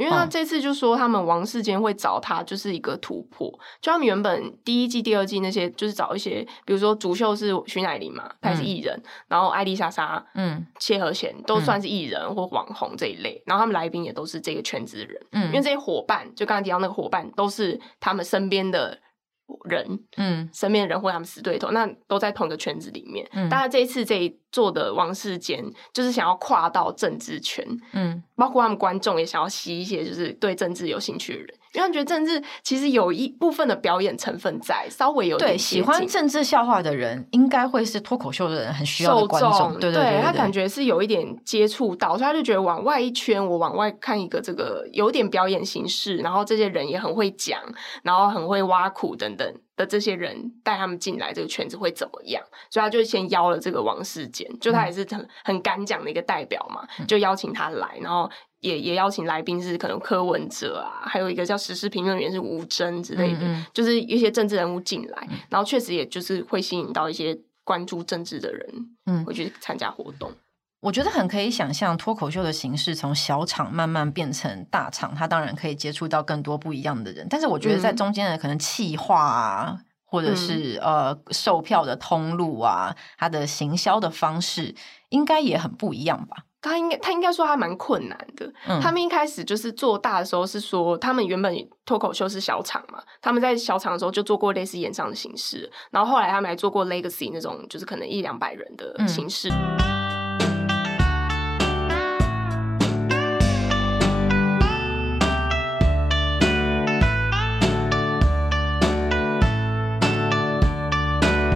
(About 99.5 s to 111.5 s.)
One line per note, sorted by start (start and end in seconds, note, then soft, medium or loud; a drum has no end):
99.50 99.74 C3 medium
99.50 99.76 E3 medium
99.50 99.77 G3 medium
99.50 99.77 C4 medium
99.50 99.77 E4 medium
99.50 99.64 G4 medium
99.50 closed hi-hat medium
99.64 99.78 F#4 medium
99.79 100.94 G2 medium
99.79 100.75 G2 medium
99.79 100.66 G4 medium
99.79 kick loud
99.79 closed hi-hat medium
100.10 closed hi-hat soft
100.39 100.96 E3 soft
100.39 100.97 G3 soft
100.39 100.97 C4 medium
100.39 100.97 E4 medium
100.39 snare loud
100.39 closed hi-hat medium
100.69 100.85 G4 medium
100.69 closed hi-hat medium
100.85 100.99 A4 medium
100.99 101.95 D2 medium
100.99 101.58 D3 medium
100.99 101.29 F#4 medium
100.99 kick loud
100.99 closed hi-hat medium
101.30 101.58 A4 medium
101.30 closed hi-hat medium
101.59 101.89 D3 medium
101.59 101.89 A3 medium
101.59 101.89 D4 medium
101.59 101.88 F#4 medium
101.59 101.88 G4 medium
101.59 snare loud
101.59 closed hi-hat medium
101.89 102.19 D4 soft
101.89 102.19 F#4 soft
101.89 102.52 F#4 medium
101.89 closed hi-hat medium
102.19 103.15 A1 medium
102.19 103.34 A2 medium
102.19 kick loud
102.19 closed hi-hat medium
102.50 102.76 E4 medium
102.50 closed hi-hat medium
102.79 103.08 D3 soft
102.79 103.09 A3 soft
102.79 103.09 D4 medium
102.79 103.08 F#4 medium
102.79 snare loud
102.79 closed hi-hat medium
103.10 103.40 D4 soft
103.10 103.39 F#4 medium
103.10 103.59 D5 medium
103.10 closed hi-hat medium
103.40 104.35 G1 loud
103.40 104.55 G2 loud
103.40 kick loud
103.40 crash loud
103.59 103.70 C5 medium
103.71 104.27 D5 medium
104.00 104.57 D3 medium
104.00 104.58 G3 medium
104.00 104.58 B3 medium
104.00 104.58 G4 loud
104.00 snare loud
104.31 104.62 B4 medium
104.61 105.56 D2 medium
104.61 105.18 B2 medium
104.61 105.17 A4 loud
104.61 kick loud
104.61 open hi-hat medium
105.21 105.78 C3 medium
105.21 105.52 G4 medium
105.21 snare loud
105.51 106.11 E5 loud
105.81 106.76 D2 medium
105.81 106.39 D3 medium
105.81 kick loud
105.81 open hi-hat soft
106.11 106.41 D5 loud
106.40 106.98 D3 medium
106.40 106.98 A3 medium
106.40 106.98 D4 loud
106.40 106.99 F#4 loud
106.40 106.87 B4 medium
106.40 snare loud
106.40 open hi-hat medium
106.87 107.02 A4 medium
107.01 107.96 A1 medium
107.01 108.15 A2 medium
107.01 107.30 B4 loud
107.01 kick loud
107.01 open hi-hat medium
107.32 107.88 A4 medium
107.61 108.18 D3 medium
107.61 108.18 A3 medium
107.61 108.19 D4 medium
107.61 108.19 F#4 medium
107.61 snare loud
107.61 open hi-hat medium
107.92 108.48 D5 loud
108.21 109.16 D2 loud
108.21 108.80 D3 medium
108.21 kick loud
108.21 open hi-hat soft
108.52 109.11 D5 loud
108.81 109.38 D3 medium
108.81 109.39 A3 loud
108.81 109.39 D4 medium
108.81 109.39 F#4 medium
108.81 snare loud
108.81 open hi-hat medium
109.11 109.42 B4 medium
109.41 110.37 A1 medium
109.41 110.56 A2 loud
109.41 109.98 A4 loud
109.41 kick loud
109.41 open hi-hat medium
110.01 110.58 D3 medium
110.01 110.59 A3 medium
110.01 110.59 D4 medium
110.01 110.59 F#4 medium
110.01 110.33 A4 medium
110.01 snare loud
110.01 open hi-hat medium
110.32 110.88 D5 loud
110.62 111.55 D2 medium
110.62 111.21 D3 medium
110.62 kick loud
110.62 open hi-hat medium
110.92 111.22 D5 loud
111.22 111.55 D3 medium
111.22 111.55 A3 medium
111.22 111.55 D4 loud
111.22 111.55 F#4 loud
111.22 111.55 B4 medium
111.22 snare loud
111.22 open hi-hat medium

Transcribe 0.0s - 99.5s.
因为他这次就说他们王世坚会找他，就是一个突破。嗯、就他们原本第一季、第二季那些，就是找一些，比如说主秀是徐乃麟嘛，他是艺人，嗯、然后艾丽莎莎、嗯，谢和弦都算是艺人或网红这一类，嗯、然后他们来宾也都是这个圈子的人，嗯，因为这些伙伴，就刚才提到那个伙伴，都是他们身边的。人，嗯，身边的人或他们死对头，那都在同一个圈子里面。嗯，大家这一次这一做的王世坚，就是想要跨到政治圈，嗯，包括他们观众也想要吸一些就是对政治有兴趣的人。因为他觉得政治其实有一部分的表演成分在，稍微有点对喜欢政治笑话的人，应该会是脱口秀的人很需要的观众。对对，对，对，对，对他感觉是有一点接触到，所以他就觉得往外一圈，我往外看一个这个有点表演形式，然后这些人也很会讲，然后很会挖苦等等的这些人带他们进来这个圈子会怎么样？所以他就先邀了这个王世坚，就他也是很很敢讲的一个代表嘛，就邀请他来，然后。也也邀请来宾是可能柯文哲啊，还有一个叫时事评论员是吴峥之类的，嗯嗯就是一些政治人物进来，嗯、然后确实也就是会吸引到一些关注政治的人，嗯，会去参加活动。我觉得很可以想象脱口秀的形式从小场慢慢变成大场，他当然可以接触到更多不一样的人。但是我觉得在中间的可能企划啊，嗯、或者是呃售票的通路啊，它的行销的方式应该也很不一样吧。他应该，他应该说他蛮困难的。嗯、他们一开始就是做大的时候，是说他们原本 脱口秀是小场嘛，他们在小场的时候就做过类似演唱的形式，然后后来他们还做过 Legacy 那种，就是可能一两百人的形式。